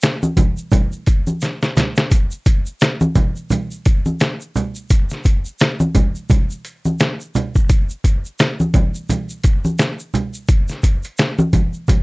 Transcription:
0.02 snare, closed hi-hat, shaker
0.23 high conga, shaker
0.37 kick, closed hi-hat, high conga, low conga, shaker
0.57 shaker
0.72 kick, closed hi-hat, high conga, low conga, shaker
0.92 shaker
1.06 kick, closed hi-hat, shaker
1.27 high conga, shaker
1.41 snare, closed hi-hat, shaker
1.62 snare, shaker
1.77 snare, closed hi-hat, low conga, shaker
1.96 snare, shaker
2.11 kick, closed hi-hat, shaker
2.31 shaker
2.46 kick, closed hi-hat, shaker
2.66 shaker
2.80 snare, closed hi-hat, shaker
3.01 high conga, shaker
3.15 kick, closed hi-hat, high conga, low conga, shaker
3.36 shaker
3.50 closed hi-hat, high conga, low conga, shaker
3.71 shaker
3.85 kick, closed hi-hat, shaker
4.06 high conga, shaker
4.20 snare, closed hi-hat, shaker
4.41 shaker
4.56 closed hi-hat, low conga, shaker
4.75 shaker
4.90 kick, closed hi-hat, shaker
5.10 snare, shaker
5.24 kick, closed hi-hat, shaker
5.45 shaker
5.59 snare, closed hi-hat, shaker
5.80 high conga, shaker
5.95 kick, closed hi-hat, high conga, low conga, shaker
6.15 shaker
6.30 kick, closed hi-hat, high conga, low conga, shaker
6.50 shaker
6.65 closed hi-hat, shaker
6.85 high conga, shaker
7.00 snare, closed hi-hat, shaker
7.20 shaker
7.35 closed hi-hat, low conga, shaker
7.55 kick, shaker
7.70 kick, closed hi-hat, shaker
7.90 shaker
8.04 kick, closed hi-hat, shaker
8.25 shaker
8.39 snare, closed hi-hat, shaker
8.60 high conga, shaker
8.74 kick, closed hi-hat, high conga, low conga, shaker
8.95 shaker
9.09 closed hi-hat, high conga, low conga, shaker
9.29 shaker
9.44 kick, closed hi-hat, shaker
9.65 high conga, shaker
9.79 snare, closed hi-hat, shaker
9.99 shaker
10.14 closed hi-hat, low conga, shaker
10.34 shaker
10.48 kick, closed hi-hat, shaker
10.68 snare, shaker
10.83 kick, closed hi-hat, shaker
11.03 closed hi-hat, shaker
11.18 snare, closed hi-hat, shaker
11.39 high conga, shaker
11.53 kick, closed hi-hat, high conga, low conga, shaker
11.73 shaker
11.88 kick, closed hi-hat, high conga, low conga, shaker

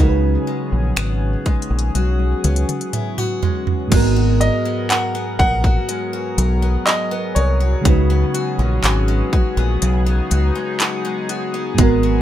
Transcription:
Already playing: C#3 F#3 G#3 B3 F#4 G#5
0.00 C#2 C#3 C#4 D#4 F#4 G#4 A#4
0.09 B4
0.47 G#3
0.72 A#1
0.96 G#1 B3, finger snap, closed hi-hat
1.46 G#3, kick, closed hi-hat
1.62 closed hi-hat
1.70 A#1
1.79 closed hi-hat
1.95 B1 F#4, closed hi-hat, high tom
2.19 high tom
2.44 C#2 B3, closed hi-hat, mid tom
2.56 closed hi-hat
2.69 closed hi-hat, mid tom
2.81 closed hi-hat
2.93 E4, closed hi-hat, mid tom
3.18 F#4, mid tom
3.43 G#3, floor tom
3.67 floor tom
3.88 G#2 G#3, closed hi-hat, crash
3.92 G#1 F#3 G#3 B3 F#4 G#4 A#4, kick
3.96 A#4
4.16 F#4
4.41 A#4 D#5, closed hi-hat
4.65 B3
4.90 A#4 F#5, clap, closed hi-hat
5.15 B3
5.39 A#1 A#4 F#5, kick
5.64 F#4, kick
5.89 G#3, closed hi-hat
6.13 F#4
6.38 B1 A#4, closed hi-hat
6.62 B3
6.86 A#4 D#5, clap, closed hi-hat
7.11 B3
7.35 C2 A#4 C#5, closed hi-hat
7.60 F#4
7.81 C#3 G#3 C#4
7.85 C#2 C#3 D#4 F#4, kick, closed hi-hat
7.89 B4
8.10 B3
8.34 F#4, closed hi-hat
8.59 A#1 G#3
8.83 G#1 F#4, clap, closed hi-hat
9.08 G#3
9.33 F#4, kick
9.57 A#1 B3
9.82 B1 C#3 D#4, closed hi-hat
10.06 B3
10.31 C#2 F#4, closed hi-hat
10.55 G#3
10.80 F#4, clap, closed hi-hat
11.05 G#3
11.29 F#4, closed hi-hat
11.54 B3
11.74 G#2 G#3, closed hi-hat
11.79 G#1 F#3 B3 F#4 A#4, kick
11.83 A#4
12.03 F#4

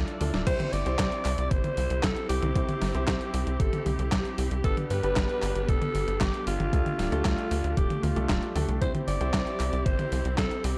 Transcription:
Already playing: D4 E4 F4 A4 D5 A5 E6
0.08 closed hi-hat
0.21 D2 D4 E4 F4 A4, open hi-hat, high tom
0.34 D1, snare, closed hi-hat
0.47 C2 C4 E4 G4 C5, kick, closed hi-hat, crash
0.60 closed hi-hat, high tom
0.73 G1 D5, open hi-hat
0.86 C2 C4 E4 G4 C5, closed hi-hat
0.99 C2, kick, snare, clap, closed hi-hat
1.12 closed hi-hat
1.25 C2, clap, open hi-hat
1.38 C2, closed hi-hat
1.51 G1 C5, kick, closed hi-hat
1.64 closed hi-hat, high tom
1.77 C2, open hi-hat
1.90 C2, closed hi-hat
2.03 C2 A4, kick, snare, clap, closed hi-hat
2.16 closed hi-hat
2.29 C2 G4, open hi-hat
2.42 C2, closed hi-hat, high tom
2.56 C2 C4 E4 G4 C5, kick, closed hi-hat
2.69 closed hi-hat, high tom
2.82 G1, snare, open hi-hat
2.95 C2 C4 E4 G4 C5, closed hi-hat
3.08 C2 G4, kick, snare, clap, closed hi-hat
3.21 closed hi-hat
3.34 C2, open hi-hat
3.47 C2, closed hi-hat
3.60 G1 A4, kick, closed hi-hat
3.73 closed hi-hat, high tom
3.86 C2 G4, open hi-hat, high tom
3.99 C2, closed hi-hat
4.12 C2, kick, snare, clap, closed hi-hat
4.25 closed hi-hat
4.38 C2, open hi-hat
4.51 C2, closed hi-hat
4.64 G1 B3 D4 G4 A4 B4, kick, closed hi-hat
4.77 closed hi-hat, high tom
4.90 G2 B4, open hi-hat
5.03 G1 B3 D4 G4 B4, closed hi-hat
5.16 G1, kick, snare, clap, closed hi-hat
5.29 closed hi-hat
5.43 G1, clap, open hi-hat
5.56 G1, closed hi-hat
5.69 F1 A4, kick, closed hi-hat
5.82 closed hi-hat, high tom
5.95 G1, open hi-hat
6.08 G1, closed hi-hat
6.21 G1 G4, kick, snare, clap, closed hi-hat
6.34 closed hi-hat
6.47 G1 F4, open hi-hat
6.60 G1, closed hi-hat, high tom
6.73 D2 A3 D4 G4 A4, kick, closed hi-hat
6.86 closed hi-hat, high tom
6.99 D1, snare, open hi-hat
7.12 D2 A3 D4 G4 A4, closed hi-hat
7.25 D2 F4, kick, snare, clap, closed hi-hat
7.38 closed hi-hat
7.51 D2, open hi-hat
7.64 D2, closed hi-hat
7.77 D1 G4, kick, closed hi-hat
7.90 closed hi-hat, high tom
8.03 D2 F4, open hi-hat, high tom
8.16 C2 A3 D4 G4 A4, closed hi-hat
8.29 D1, kick, snare, clap, closed hi-hat
8.43 closed hi-hat
8.55 D2 A3 D4 G4 A4, open hi-hat, high tom
8.69 C2, closed hi-hat
8.81 C2 C4 E4 G4 C5, kick, closed hi-hat
8.95 closed hi-hat, high tom
9.08 G1 D5, open hi-hat
9.21 C2 C4 E4 G4 C5, closed hi-hat
9.34 C2, kick, snare, clap, closed hi-hat
9.47 closed hi-hat
9.60 C2, clap, open hi-hat
9.73 C2, closed hi-hat
9.86 G1 C5, kick, closed hi-hat
9.99 closed hi-hat, high tom
10.12 C2, open hi-hat
10.25 C2, closed hi-hat
10.38 C2 A4, kick, snare, clap, closed hi-hat
10.51 closed hi-hat
10.64 C2 G4, open hi-hat

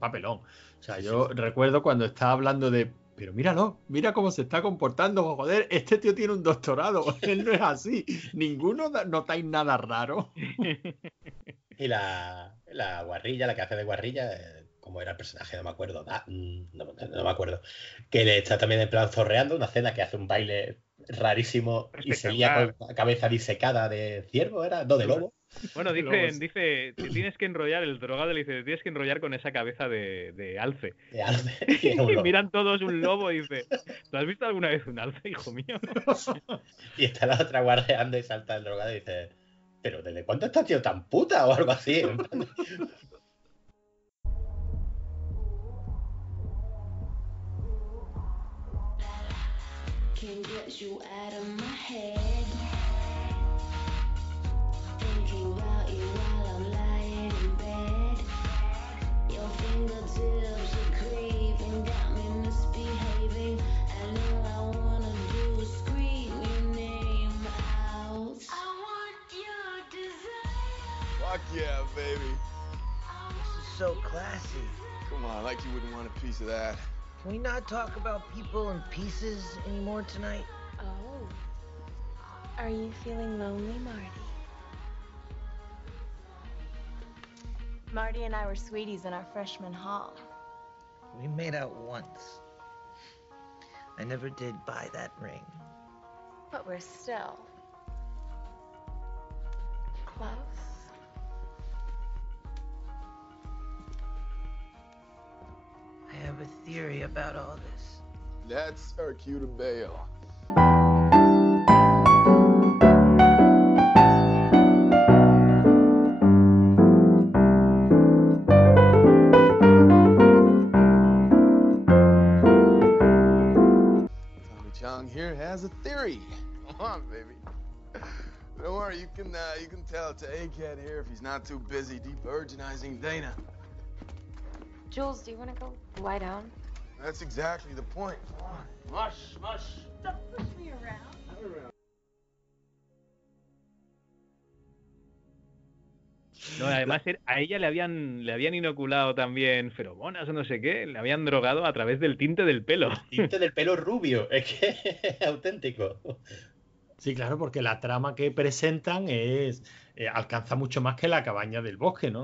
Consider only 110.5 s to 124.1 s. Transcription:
110.56 E2 G5 B5
111.12 G3 D4 E4 A5
111.68 A1 G5 B5
112.06 C#6
112.25 F#3 G3 A3 B3 C#4
112.81 D2 F#3 B4 E5
113.19 F#5
113.38 F#3 B3 D4 E4
113.78 G5
113.95 A1 F#5 A5
114.52 F#3 B3 D4 E4 F#5
114.91 D5 F5
115.08 B1 B2
115.64 A3 B3 D4
116.22 G2
116.78 F3 G3 A3 B3 E4
117.34 C2
117.90 E3 A3 C4 D4
118.48 G1 D5
118.65 C5
118.77 B4
118.93 A4
119.03 E3 A3 C4 D4 G4
119.33 B4
119.49 A4
119.60 G2 A#4
119.78 D4
119.90 F4
120.05 A4
120.17 G3 A3 A#3 C4 F4 A#4
120.34 F4
120.74 C2
121.31 A#3 C4 D4 E4
121.88 F2 C5
122.42 G3 A3 B3 E4 F4 A#4
122.82 A4
123.00 C2
123.55 G3 A3 B3 E4 F4

